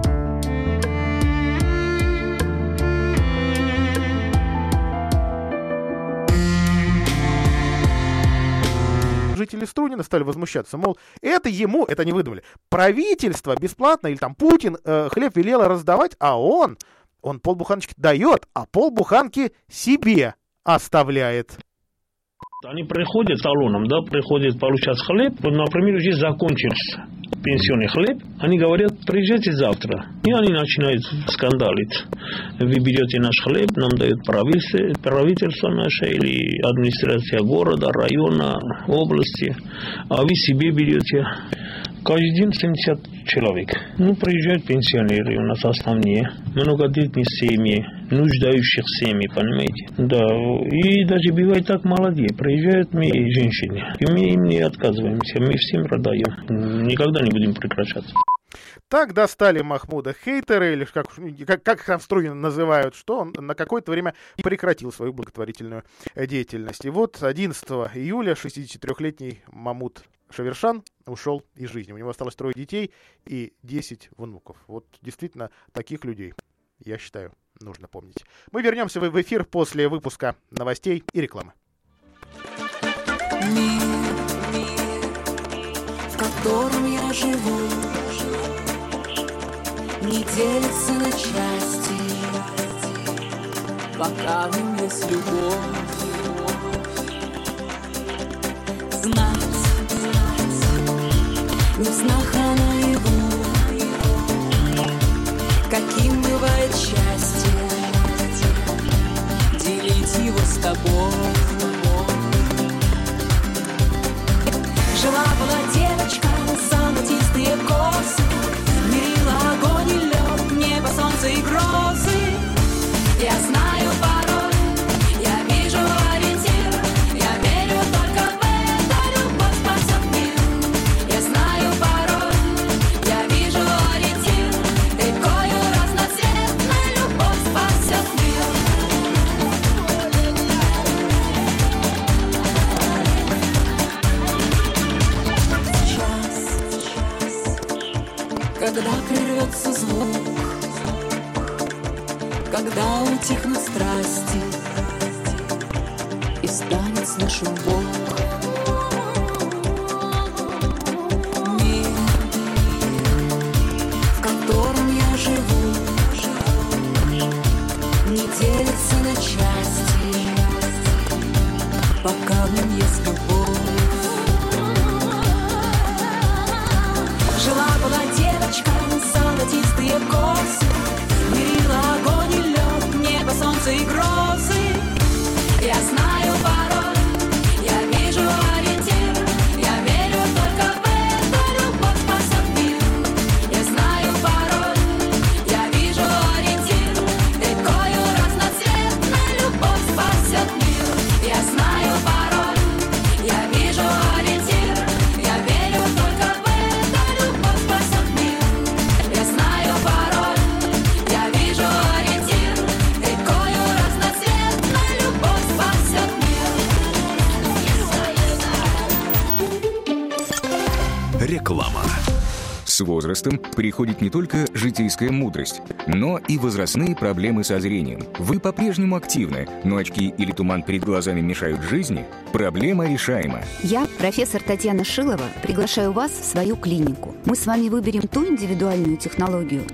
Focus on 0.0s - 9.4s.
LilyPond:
<<
  \new Staff \with { instrumentName = "Violin section" } { \time 4/4 \key f \lydian \tempo 4 = 77 r1 | r1 | f'1 | }
  \new Staff \with { instrumentName = "Cello" } { \time 4/4 \key f \lydian r8 c'8 d'4 f'4 r8 f'8 | c'2 r2 | f4 d4 c4 b,4 | }
  \new Staff \with { instrumentName = "Grand piano" } { \time 4/4 \key f \lydian r1 | r4. g''16 a''16 g''16 f''16 e''8 d''16 d''8. | r1 | }
  \new Staff \with { instrumentName = "Grand piano" } { \time 4/4 \key f \lydian d16 a16 d16 a16 d16 a16 d16 a16 d16 a16 d16 a16 d16 a16 d16 a16 | e16 b'16 e16 c'16 e16 a16 e16 b16 e16 b16 e16 b16 e16 b16 e16 b16 | f4 <c' f' a'>4 <c' f' a'>4 <f' a' c''>4 | }
  \new Staff \with { instrumentName = "Fretless electric bass" } { \clef bass \time 4/4 \key f \lydian d,8. e,8. d,4. e,8 d,8 | e,8. f,8. e,4. r4 | f,,8. a,,8. f,,8 f,,4 f,,8 f,,8 | }
  \new DrumStaff \with { instrumentName = "Drums" } \drummode { \time 4/4 <hh bd>8 hh8 <hh ss>8 <hh bd>8 <hh bd>8 <hh bd>8 <hh ss>8 hh8 | <hh bd>8 hh8 <hh ss>8 <hh bd>8 <hh bd>8 <hh bd>8 r4 | <cymc bd cymr>8 cymr8 <cymr sn>8 <bd cymr>8 <bd cymr>8 <bd cymr>8 <cymr sn>8 cymr8 | }
>>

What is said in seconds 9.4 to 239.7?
жители Струнина стали возмущаться, мол, это ему, это не выдумали, правительство бесплатно или там Путин э, хлеб велело раздавать, а он он полбуханочки дает, а полбуханки себе оставляет. Они приходят талоном, да, приходят получать хлеб. Вот, например, здесь закончился пенсионный хлеб. Они говорят, приезжайте завтра. И они начинают скандалить. Вы берете наш хлеб, нам дает правительство, правительство наше или администрация города, района, области, а вы себе берете. Каждый день 70 человек. Ну, приезжают пенсионеры у нас основные, многодетные семьи, нуждающих семьи, понимаете? Да, и даже бывает так молодые, приезжают мы женщины, и мы им не отказываемся, мы всем продаем, никогда не будем прекращаться. Так достали Махмуда хейтеры, или как, как, как их там в называют, что он на какое-то время прекратил свою благотворительную деятельность. И вот 11 июля 63-летний Мамуд Шавершан ушел из жизни. У него осталось трое детей и 10 внуков. Вот действительно таких людей, я считаю, нужно помнить. Мы вернемся в эфир после выпуска новостей и рекламы. Мир, мир, в котором я живу, не делится на части, пока в нем есть любовь. Знать не в снах, а наяву Реклама. С возрастом приходит не только житейская мудрость, но и возрастные проблемы со зрением. Вы по-прежнему активны, но очки или туман перед глазами мешают жизни? Проблема решаема. Я, профессор Татьяна Шилова, приглашаю вас в свою клинику. Мы с вами выберем ту индивидуальную технологию,